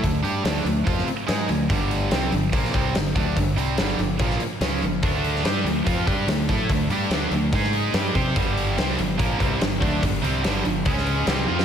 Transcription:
<<
  \new Staff \with { instrumentName = "Distorted electric guitar" } { \clef bass \time 4/4 \key g \minor \tempo 4 = 144 r1 | r1 | r1 | <d a d'>4 <g d' g'>8 <d a>8 <f c' f'>8 <g d' g'>8 <d a>8 <a e' a'>8 |
<d a>8 <g d' g'>8 <d a d'>8 <d a>8 <aes ees' aes'>4 <g d' g'>8 <c' g' c''>8 | <g, d g>4 <c g c'>8 <g, d>8 <bes, f bes>8 <c g c'>8 <g, d>8 <d a d'>8 | <g, d>8 <c g c'>8 <g, d g>8 <g, d>8 <cis gis cis'>4 <c g c'>8 <f c' f'>8 | }
  \new Staff \with { instrumentName = "Distorted electric guitar" } { \clef bass \time 4/4 \key g \minor <d a>8 <g d' g'>8 <d a d'>8 <d a>8 <f c' f'>8 r8 <aes ees' aes'>8 <d a>8 | <g, d g>4 <c g c'>8 <g, d>8 <bes, f bes>8 <c g c'>8 <g, d>8 <d a d'>8 | <g, d>8 <c g c'>8 <g, d g>8 <g, d>8 <bes, f bes>8 r8 <cis aes cis'>8 <g, d>8 | <d a d'>4 <g d' g'>8 <d a>8 <f c' f'>8 <g d' g'>8 <d a>8 <a e' a'>8 |
<d a>8 <g d' g'>8 <d a d'>8 <d a>8 <aes ees' aes'>4 <g d' g'>8 <c' g' c''>8 | <g, d g>4 <c g c'>8 <g, d>8 <bes, f bes>8 <c g c'>8 <g, d>8 <d a d'>8 | <g, d>8 <c g c'>8 <g, d g>8 <g, d>8 <cis gis cis'>4 <c g c'>8 <f c' f'>8 | }
  \new Staff \with { instrumentName = "Overdriven electric guitar" } { \clef bass \time 4/4 \key g \minor <d a>8 <g d' g'>8 <d a d'>8 <d a>8 <f c' f'>8 r8 <aes ees' aes'>8 <d a>8 | <g, d g>4 <c g c'>8 <g, d>8 <bes, f bes>8 <c g c'>8 <g, d>8 <d a d'>8 | <g, d>8 <c g c'>8 <g, d g>8 <g, d>8 <bes, f bes>8 r8 <cis aes cis'>8 <g, d>8 | <d a d'>4 <g d' g'>8 <d a>8 <f c' f'>8 <g d' g'>8 <d a>8 <a e' a'>8 |
<d a>8 <g d' g'>8 <d a d'>8 <d a>8 <aes ees' aes'>4 <g d' g'>8 <c' g' c''>8 | <g, d g>4 <c g c'>8 <g, d>8 <bes, f bes>8 <c g c'>8 <g, d>8 <d a d'>8 | <g, d>8 <c g c'>8 <g, d g>8 <g, d>8 <cis gis cis'>4 <c g c'>8 <f c' f'>8 | }
  \new Staff \with { instrumentName = "Fingered electric bass" } { \clef bass \time 4/4 \key g \minor d,8 g,8 d,8 d,8 f,8 r8 aes,8 d,8 | g,,4 c,8 g,,8 bes,,8 c,8 g,,8 d,8 | g,,8 c,8 g,,8 g,,8 bes,,8 r8 cis,8 g,,8 | d,4 g,8 d,8 f,8 g,8 d,8 a,8 |
d,8 g,8 d,8 d,8 aes,4 g,8 c8 | g,,4 c,8 g,,8 bes,,8 c,8 g,,8 d,8 | g,,8 c,8 g,,8 g,,8 cis,4 c,8 f,8 | }
  \new DrumStaff \with { instrumentName = "Drums" } \drummode { \time 4/4 <hho bd>8 hho8 <hho sn>8 hho8 <hho bd>16 sn16 hho8 <hho sn>8 hho8 | <hho bd>8 hho8 <hho sn>8 hho8 <hho bd>16 sn16 <hho bd>8 <hho sn>8 <hho bd>8 | <hho bd>8 hho8 <hho sn>8 hho8 <hho bd>16 sn16 hho8 <hho sn>8 hho8 | <hho bd>8 hho16 sn16 <hho sn>8 hho8 <hho bd>8 <hho bd>8 <hho sn>8 <hho bd>8 |
<hho bd>8 hho8 <hho sn>8 hho8 <hho bd>16 sn16 hho8 <hho sn>8 <hho bd>8 | <hho bd>8 hho8 <hho sn>8 hho8 <hho bd>8 <hho bd>8 <hho sn>8 <hho bd>8 | <hho bd>8 hho8 <hho sn>8 hho8 <hho bd>16 sn16 hho8 <hho sn>8 tommh16 sn16 | }
>>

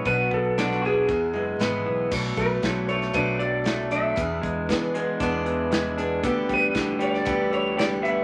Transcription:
<<
  \new Staff \with { instrumentName = "Electric slide guitar" } { \time 4/4 \key b \dorian \tempo 4 = 116 b'8 a'4 gis'4. r4 | r8 b'4 cis''8 b'8 d''4 e''8~ | e''2.~ e''8 r8 | r8 b'4 cis''16 d''8. cis''8 d''8 e''8 | }
  \new Staff \with { instrumentName = "Steel-string acoustic guitar" } { \time 4/4 \key b \dorian <b, fis b d' fis'>4 <b, fis b d' fis'>8 <b d' fis'>8 <e b e' gis'>8 <b e' gis'>8 <e b e' gis'>4 | <b, fis a d' a'>4 <fis a d' a'>8 <a d' a'>8 <b, fis a d' a'>4 <fis a d' a'>8 <a d' a'>8 | <e b d' gis'>4 <e b d' gis'>8 <b d' gis'>8 <e b d' gis'>4 <e b d' gis'>8 <b d' gis'>8 | <d e b d' g'>4 <e b d' g'>8 <b d' g'>8 <d e b d' g'>4 <e b d' g'>8 <b d' g'>8 | }
  \new Staff \with { instrumentName = "Clean electric guitar" } { \clef bass \time 4/4 \key b \dorian b,8 b8 d'8 fis'8 e,8 gis8 b8 e8 | b,8 a8 fis8 a8 d'8 fis8 a8 d'8 | e,8 gis8 e8 gis8 d'8 e8 gis8 d'8 | d8 g8 d8 g8 b8 d8 g8 b8 | }
  \new Staff \with { instrumentName = "Fingered electric bass" } { \clef bass \time 4/4 \key b \dorian b,,2 e,8 fis,,8 gis,,8 b,,8 | b,,8 b,,8 b,,4 b,,2 | e,8 e,8 e4 e,2 | d,8 d,8 d,4 d,2 | }
  \new DrumStaff \with { instrumentName = "Drums" } \drummode { \time 4/4 <hh bd>8 bd8 <hh sn>16 sn8. <hh bd>4 <hh sn>4 | <cymc bd>8 <hh bd>8 <hh bd sn>8 hh16 sn16 <hh bd>8 hh8 <hh sn>8 hh8 | <hh bd>8 <hh bd>8 <hh bd sn>8 hh8 <hh bd>8 hh8 <hh sn>8 hh8 | <hh bd>8 <hh bd>8 <hh bd sn>8 hh16 sn16 <hh bd>8 hh8 <hh sn>8 hh8 | }
>>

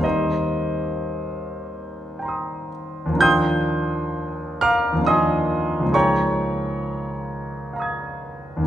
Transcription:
<<
  \new Staff \with { instrumentName = "Grand piano" } { \time 3/4 \key ees \major \tempo 4 = 63 << { <c'' ees''>2~ <c'' ees''>8 r8 | <g'' c''' ees''' g'''>4. <f'' bes'' d''' f'''>8 <ees'' aes'' c''' ees'''>4 | <des'' g'' bes'' des'''>2. | } \\ { r2 <g'' bes'' c''' ees'''>4 | r2. | r2 <f'' bes'' ees''' aes'''>4 | } >> }
  \new Staff \with { instrumentName = "Grand piano" } { \time 3/4 \key ees \major <ees, g bes c' ees'>2. | <ees, f bes d' f'>2 <ees, f bes d' f'>4 | <des, f bes ees' aes'>2. | }
>>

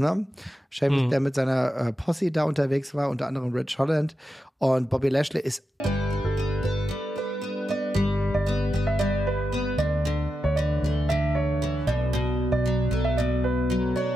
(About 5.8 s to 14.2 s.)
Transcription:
<<
  \new Staff \with { instrumentName = "Upright piano" } { \time 4/4 \key g \lydian \tempo 4 = 115 b'8. a'8. b'4 b'4 d''8~ | d''8. d''4 e''16 d''8 b'4 d''8~ | d''8. cis''16 d''4 e''8 cis''4 d''8~ | d''8. d''4 e''16 d''8 b'4 cis''8 | }
  \new Staff \with { instrumentName = "Steel-string acoustic guitar" } { \clef bass \time 4/4 \key g \lydian <g a'>8 d'8 b8 a'8 g8 d'8 b8 b8 | g4 b8 b8 g4 b8 d8 | d4 e8 a8 d4 e8 b,8 | b,4 fis8 a8 b,4 fis8 d'8 | }
  \new Staff \with { instrumentName = "Fingered electric bass" } { \clef bass \time 4/4 \key g \lydian g,,8. g,,8. g,,8 r2 | g,,8. g,,8. g,,2 d,8~ | d,8 r16 d,8. d,2 b,,8~ | b,,8. b,,8. b,,2 r8 | }
>>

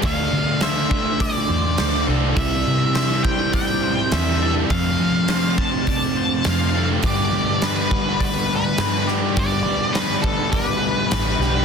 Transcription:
<<
  \new Staff \with { instrumentName = "Lead electric guitar" } { \time 4/4 \key g \mixolydian \tempo 4 = 103 f''4 e''4 d''4. r8 | e''4. g''8 g''4 e''8. r16 | f''4. a''8 a''4 f''8. r16 | d''4 b'4 b'8 b'4 r8 |
d''4 b'8 a'8 b'4 b'4 | }
  \new Staff \with { instrumentName = "Clean electric guitar" } { \time 4/4 \key g \mixolydian r4 c''4 d''8 c''8 c''8 a'8 | r4 c''4 d''8 c''8 c''8 a'8 | r4 c''4 d''8 c''8 c''8 a'8 | r4 b'4 d''8 b'8 b'8 g'8 |
r4 b'4 d''8 b'8 b'8 g'8 | }
  \new Staff \with { instrumentName = "Overdriven electric guitar" } { \clef bass \time 4/4 \key g \mixolydian <d a d' f'>2.~ <d a d' f'>8 <d a d' f'>8 | <c e g c' e'>2.~ <c e g c' e'>8 <c e g c' e'>8 | <f, c f a c' f'>2.~ <f, c f a c' f'>8 <f, c f a c' f'>8 | <g, d f g b g'>2.~ <g, d f g b g'>8 <g, d f g b g'>8 |
<g, d f g b g'>2.~ <g, d f g b g'>8 <g, d f g b g'>8 | }
  \new Staff \with { instrumentName = "Distorted electric guitar" } { \clef bass \time 4/4 \key g \mixolydian <d a d'>4. <d a d'>4. <d a d'>4 | <c g c'>4. <c g c'>4. <c g c'>4 | <f, c f>4. <f, c f>4. <f, c f>4 | <g, d g>4. <g, d g>4. <g, d g>4 |
<g, d g>4. <g, d g>4. <g, d g>4 | }
  \new Staff \with { instrumentName = "Fingered electric bass" } { \clef bass \time 4/4 \key g \mixolydian d,8 d2 e,8 d,8 c,8 | c,8 c2 r8 e,4 | f,8 f2 r8 f,4 | g,8 g2 r8 g,4 |
g,8 g2 r8 a,,8 b,,8 | }
  \new DrumStaff \with { instrumentName = "Drums" } \drummode { \time 4/4 <hho bd>4 <hho sn>8 bd8 <hho bd>4 <hho sn>4 | <hho bd>4 <hho sn>8 bd8 <hho bd>4 <hho sn>4 | <hho bd>4 <hho sn>8 bd8 <hho bd>4 <hho sn>4 | <hho bd>4 <hho sn>8 bd8 <hho bd>4 <hho sn>8 sn8 |
<hho bd>4 <hho sn>8 bd8 <hho bd>4 <hho sn>8 sn8 | }
>>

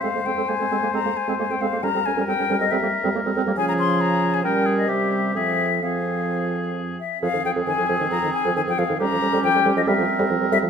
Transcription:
<<
  \new Staff \with { instrumentName = "Flute" } { \time 4/4 \key f \minor \tempo 4 = 135 f''8 g''8 aes''4 bes''8 aes''8 aes''16 g''16 f''8 | bes''8 aes''8 g''8. ees''16 e''4 r4 | aes''16 bes''16 c'''8 bes''8. aes''16 g''8. ees''16 e''4 | e''4 f''2 r8 e''8 |
f''8 g''8 aes''4 bes''8 aes''8 aes''16 g''16 f''8 | bes''4 g''8. ees''16 e''4 r8 e''8 | }
  \new Staff \with { instrumentName = "Oboe" } { \time 4/4 \key f \minor c''1 | bes'1 | aes'2 bes'8 aes'8 g'4 | aes'4 aes'2~ aes'8 r8 |
aes'1 | g'2 bes'2 | }
  \new Staff \with { instrumentName = "Clarinet" } { \time 4/4 \key f \minor c'16 bes16 c'16 c'16 bes16 c'16 c'16 bes16 c'16 bes16 r16 c'16 bes16 c'16 c'16 bes16 | des'16 c'16 des'16 des'16 c'16 des'16 des'16 c'16 c'16 bes16 r16 c'16 bes16 c'16 c'16 bes16 | des'2 des'4 c'4 | c'4 c'2~ c'8 r8 |
c'1 | des'2 c'2 | }
  \new Staff \with { instrumentName = "French horn" } { \clef bass \time 4/4 \key f \minor aes16 aes16 aes16 aes16 aes16 aes16 aes16 aes16 aes16 aes16 r16 aes16 aes16 aes16 aes16 aes16 | g16 g16 g16 g16 g16 g16 g16 g16 g16 g16 r16 g16 g16 g16 g16 g16 | f2 g4 g4 | f4 f2~ f8 r8 |
f16 ees16 f16 f16 ees16 f16 f16 ees16 f16 ees16 r16 f16 ees16 f16 f16 ees16 | g16 f16 g16 g16 f16 g16 g16 f16 g16 f16 r16 g16 f16 g16 g16 f16 | }
  \new Staff \with { instrumentName = "Bassoon" } { \clef bass \time 4/4 \key f \minor f,16 f,16 f,16 f,16 f,16 f,16 f,16 f,16 f,16 f,16 r16 f,16 f,16 f,16 f,16 f,16 | f,16 f,16 f,16 f,16 f,16 f,16 f,16 f,16 f,16 f,16 r16 f,16 f,16 f,16 f,16 f,16 | des2 bes,4 c4 | f,2.~ f,8 r8 |
f,16 f,16 f,16 f,16 f,16 f,16 f,16 f,16 f,16 f,16 r16 f,16 f,16 f,16 f,16 f,16 | f,16 f,16 f,16 f,16 f,16 f,16 f,16 f,16 f,16 f,16 r16 f,16 f,16 f,16 f,16 f,16 | }
>>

